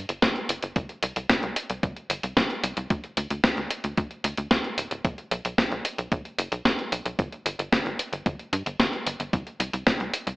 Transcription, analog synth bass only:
0.09 G1
0.23 G1
0.49 G1
0.63 G1
0.76 C2
1.03 C2
1.16 C2
1.30 C2
1.43 C2
1.70 C2
1.83 C2
2.10 G1
2.23 C2
2.37 C2
2.64 C2
2.77 C2
2.90 D2
3.17 D2
3.31 D2
3.44 D2
3.57 D2
3.84 D2
3.98 D2
4.24 D2
4.38 D2
4.51 D2
4.78 D1
4.91 D1
5.05 B1
5.31 B1
5.45 B1
5.58 B1
5.72 B1
5.98 B1
6.12 B1
6.39 F#1
6.52 B1
6.65 B1
6.92 B1
7.05 B1
7.19 G1
7.46 G1
7.59 G1
7.72 G1
7.86 G1
8.13 G1
8.26 G1
8.53 G2
8.66 G1
8.80 G1
9.06 G1
9.20 G1
9.33 C2
9.60 C2
9.73 C2
9.87 C2
10.00 C2
10.27 C2

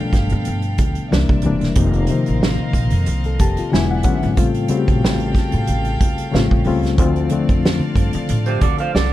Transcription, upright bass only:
0.13 G1
0.32 G2
0.47 G1
0.80 D2
1.12 C2
1.30 C2
1.45 E1
1.77 F1
2.28 A1
2.74 A#1
2.92 F2
3.07 C2
3.40 F1
3.73 E1
4.23 G#1
4.38 A1
4.89 A#1
5.03 A1
5.54 A2
5.69 A1
6.01 C#2
6.34 A1
6.52 A1
6.66 C#2
6.99 D2
7.50 F2
7.96 G2
8.15 D3
8.30 A2
8.62 D2
8.95 C2

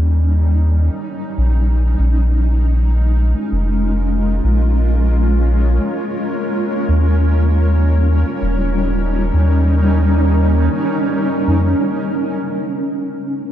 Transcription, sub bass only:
Already playing: D#2
1.38 A#1
1.99 A#1
3.52 F1
4.44 A#1
6.89 D#2
8.42 D#1
9.33 D#2
11.47 F2

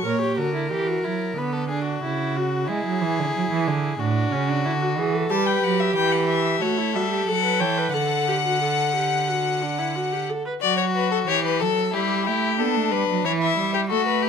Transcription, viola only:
0.06 A#4
0.22 G4
0.38 F#4
0.55 E4
0.72 G4
0.88 F#4
1.04 E4
1.38 B3
1.70 D4
2.04 E4
2.37 F#4
2.69 E4
4.00 D4
4.32 C#4
4.49 D4
4.65 E4
4.82 F#4
4.97 G#4
5.14 A4
5.30 G4
6.61 F#4
6.77 E4
6.94 F#4
7.12 G4
7.28 A4
7.44 B4
7.60 C#5
7.78 B4
7.94 A4
8.28 G4
8.45 F#4
8.62 A4
8.95 G4
9.29 F#4
9.62 D4
9.79 E4
9.96 F#4
10.12 G4
10.29 A4
10.46 B4

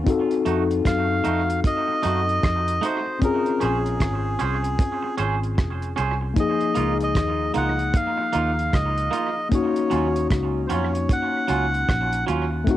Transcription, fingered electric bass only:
0.47 F2
0.86 F#2
1.26 F2
2.05 F#2
2.44 F2
3.63 A#1
4.01 G#1
4.41 C2
5.19 G#1
5.59 F1
5.99 C2
6.77 C#2
7.16 D#2
7.56 C#2
8.35 D#2
8.74 C#2
9.92 D#2
10.31 C#2
10.71 F2
11.50 C#2
11.89 A#1
12.29 D#2

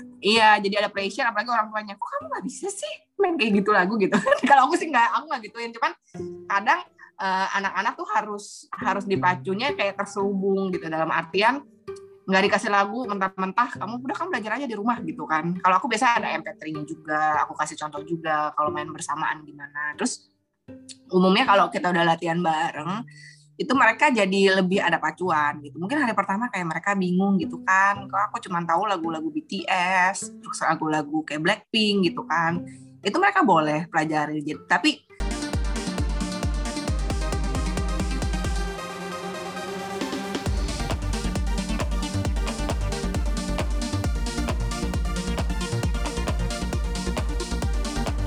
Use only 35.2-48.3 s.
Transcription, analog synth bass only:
40.57 G1
40.79 G1
41.02 G2
41.24 G1
41.47 G1
41.69 G1
41.91 G1
42.14 G2
42.36 G1
42.59 G1
42.81 G2
43.03 G1
43.26 G1
43.48 G1
43.70 G1
43.93 G2
44.15 A#1
44.38 A#1
44.60 A#2
44.83 A#1
45.05 A#1
45.27 A#1
45.50 A#1
45.72 A#2
45.94 A#1
46.17 A#1
46.39 A#2
46.62 A#1
46.84 A#1
47.06 A#1
47.29 A#1
47.51 A#1
47.73 G1
47.96 G1
48.18 G2

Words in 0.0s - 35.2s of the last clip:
iya jadi ada pressure apalagi orang tuanya kok kamu nggak bisa sih main kayak gitu lagu? gitu. Kalau aku sih nggak aku nggak gituin. Cuman kadang uh, anak-anak tuh harus harus dipacunya kayak terselubung gitu. Dalam artian nggak dikasih lagu mentah-mentah kamu udah kamu belajar aja di rumah gitu kan kalau aku biasa ada MP3-nya juga aku kasih contoh juga kalau main bersamaan gimana terus umumnya kalau kita udah latihan bareng itu mereka jadi lebih ada pacuan gitu. Mungkin hari pertama kayak mereka bingung gitu kan. Kok aku cuma tahu lagu-lagu BTS, terus lagu-lagu kayak Blackpink gitu kan. Itu mereka boleh pelajari. Tapi